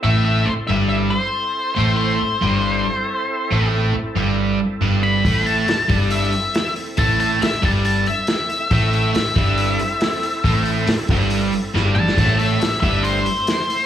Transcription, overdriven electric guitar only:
X:1
M:4/4
L:1/8
Q:1/4=138
K:Am
V:1 name="Overdriven electric guitar" clef=bass
[A,,A,]2 z [G,,G,]2 z3 | [A,,A,]2 z [G,,G,]2 z3 | [A,,A,]2 z [G,,G,]2 z [G,,G,]2 | [A,,A,]2 z [G,,G,]2 z3 |
[A,,A,]2 z [G,,G,]2 z3 | [A,,A,]2 z [G,,G,]2 z3 | [A,,A,]2 z [G,,G,]2 z [G,,G,]2 | [A,,A,]2 z [G,,G,]2 z3 |]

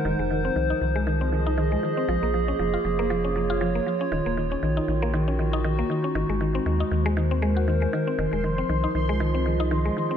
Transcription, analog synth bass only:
X:1
M:4/4
L:1/16
Q:"Swing 16ths" 1/4=118
K:Fphr
V:1 name="Analog synth bass" clef=bass
F,,, F,,,2 z C,, z C,,6- C,, z3 | B,,, B,,,2 z F,,, z F,,,6- F,,, z3 | E,,, E,,,2 z B,,, z B,,,6- B,,, z3 | A,,, A,,,2 z E,, z E,,6- E,, z3 |
F,,, F,,,2 z C,, z C,,6- C,, z3 |]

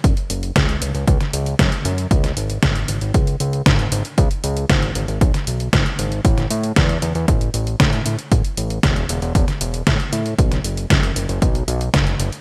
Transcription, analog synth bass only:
X:1
M:4/4
L:1/16
Q:1/4=116
K:C#mix
V:1 name="Analog synth bass" clef=bass
F,,, z F,,,2 C,,2 C,, C,, C,, z C,,2 F,, z F,,2 | C,,2 G,,,2 G,,,2 G,,, G,,, C,,2 C,,2 G,,,2 G,,, z | C,, z C,,2 G,,,2 G,,, G,,, B,,, z B,,,2 G,,, z G,,,2 | =A,,,2 =A,,2 =E,,2 E,, E,, A,,,2 A,,,2 A,,2 A,, z |
=A,,, z A,,,2 =E,,,2 E,,, E,,, E,,, z E,,,2 =A,, z A,,2 | B,,,2 F,,,2 F,,,2 F,,, F,,, B,,,2 B,,,2 F,,,2 F,,, z |]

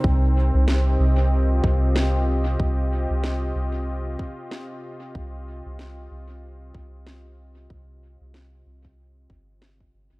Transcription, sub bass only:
X:1
M:4/4
L:1/16
Q:"Swing 16ths" 1/4=94
K:Eb
V:1 name="Sub bass" clef=bass
C,,3 C,,3 C,,4 C,,6 | C,,3 C,,3 C,,4 z6 | C,,3 C,,3 C,,4 C,,6 | C,,3 C,,3 C,,4 G,,,4 G,,, G,,, |]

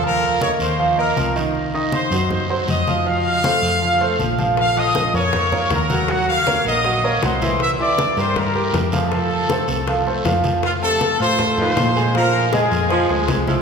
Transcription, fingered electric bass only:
X:1
M:4/4
L:1/8
Q:1/4=158
K:Fphr
V:1 name="Fingered electric bass" clef=bass
E,,3 E,,3 C,,2- | C,,3 G,,3 F,,2- | F,,3 F,,3 B,,,2- | B,,,3 F,,3 E,,2- |
E,,3 B,,,3 C,,2- | C,,3 =G,,3 F,,2- | F,,3 C,,3 F,,2- | F,,3 =A,,3 B,,2- |
B,,3 F,,2 =D,, C,,2 |]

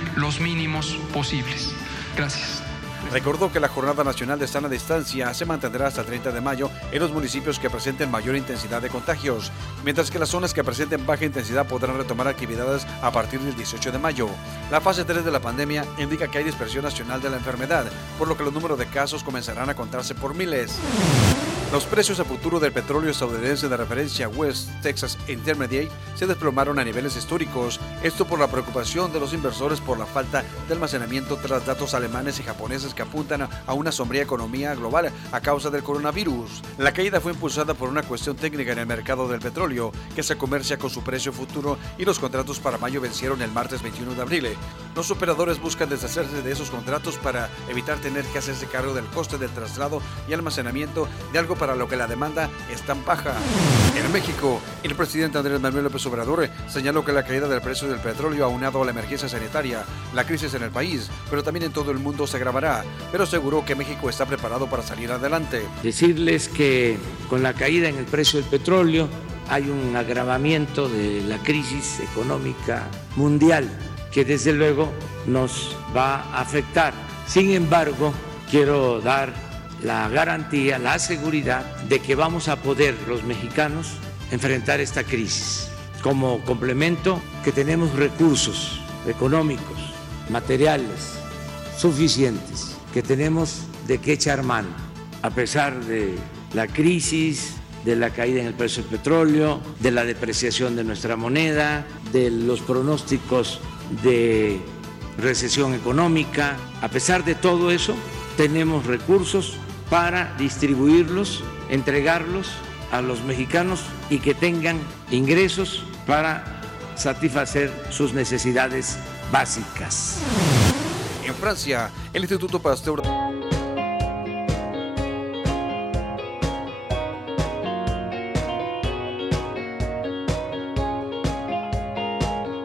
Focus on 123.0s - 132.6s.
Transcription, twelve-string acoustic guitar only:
X:1
M:4/4
L:1/8
Q:1/4=124
K:Dbmix
V:1 name="Twelve-string acoustic guitar" clef=bass
[D,F,A,D] [F,A,D] [D,F,A,D] [F,A,D] [D,F,A,D] [F,A,D] [D,F,A,D] [F,A,D] | [D,F,A,D] [F,A,D] [D,F,A,D] [F,A,D] [D,F,A,D] [F,A,D] [D,F,A,D] [F,A,D] | [C,E,G,DE] [G,DE] [C,E,G,DE] [G,DE] [E,G,DE] [G,DE] [C,E,G,DE] [G,DE] | [C,E,G,DE] [G,DE] [C,E,G,DE] [G,DE] [E,G,DE] [G,DE] [C,E,G,DE] [G,DE] |
[D,A,DF] [A,DF] [D,A,DF] [A,DF] [D,A,DF] [A,DF] [D,A,DF] [A,DF] |]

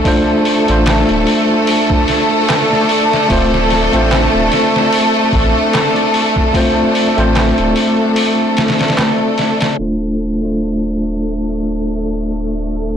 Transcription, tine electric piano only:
X:1
M:4/4
L:1/16
Q:"Swing 16ths" 1/4=74
K:Dm
V:1 name="Tine electric piano"
[A,DFc]3 [A,DFc] z12 | [A,CFc]3 [A,CFc] z12 | [A,CFc]3 [A,CFc] z12 | [A,DFc]3 [A,DFc] z12 |]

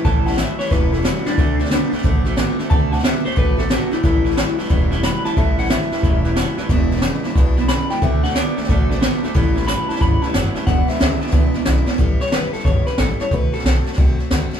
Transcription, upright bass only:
X:1
M:4/4
L:1/8
Q:"Swing" 1/4=181
K:Amix
V:1 name="Upright bass" clef=bass
A,,,3 z E,,,3 z | D,,3 z A,,,3 z | D,,3 z A,,,3 z | A,,,3 z E,,,3 z |
A,,,3 z E,,,3 z | E,,,3 z B,,,3 z | D,,3 z A,,,3 z | A,,,3 z G,,, z F,,, z |
E,,, z D,, z C,, z B,,, z | A,,, z F,,, z G,,, z A,,, z | D,, z B,,, z =C,, z D,, z |]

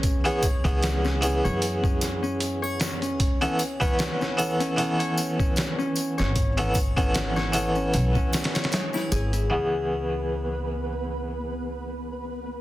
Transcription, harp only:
X:1
M:4/4
L:1/16
Q:"Swing 16ths" 1/4=76
K:C#m
V:1 name="Harp"
z c z C2 C z c z C2 C z c z C | z C z c z C2 C z c z C2 C z c | z C2 C z c z C2 C z c z E G E | z16 |]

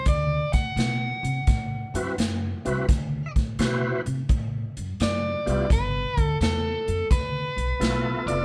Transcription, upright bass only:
X:1
M:4/4
L:1/8
Q:"Swing" 1/4=85
K:Dmix
V:1 name="Upright bass" clef=bass
D,, A,, B,, C, A,, F,, F,, C,, | D,, A,, B,, C, A,, F,, F,, C,, | G,,, D,, E,, =F,, D,, B,,, B,,, =F,,, |]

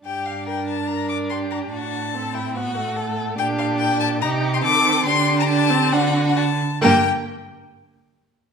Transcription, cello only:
X:1
M:4/4
L:1/8
Q:1/4=142
K:Gm
V:1 name="Cello" clef=bass
G,,8 | A,,8 | B,,4 C,2 E,2 | D,4 D,3 z |
G,, z6 z |]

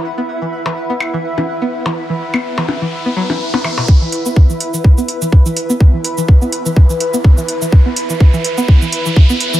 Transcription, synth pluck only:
X:1
M:4/4
L:1/16
Q:"Swing 16ths" 1/4=125
K:Clyd
V:1 name="Synth pluck" clef=bass
z B, z E, z E, z B, z E, z E, z B, z E, | z E, z B, z E, z E, z B, F, E, z B, E, B,, | z E, z B, z E, z E, z B, z E, z E, z B, | z E, z E, z B, z E, z E, z B, z E, z E, |
z B, z E, z E, z B, z E, z E, z B, z E, |]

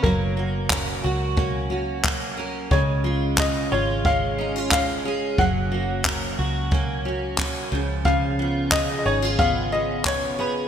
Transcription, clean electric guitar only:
X:1
M:4/4
L:1/8
Q:1/4=90
K:Db
V:1 name="Clean electric guitar"
B, B, D G B, D B, D | A, A, D F A, D A, D | B, B, D G B, D B, F, | F, _C D A C D C D |]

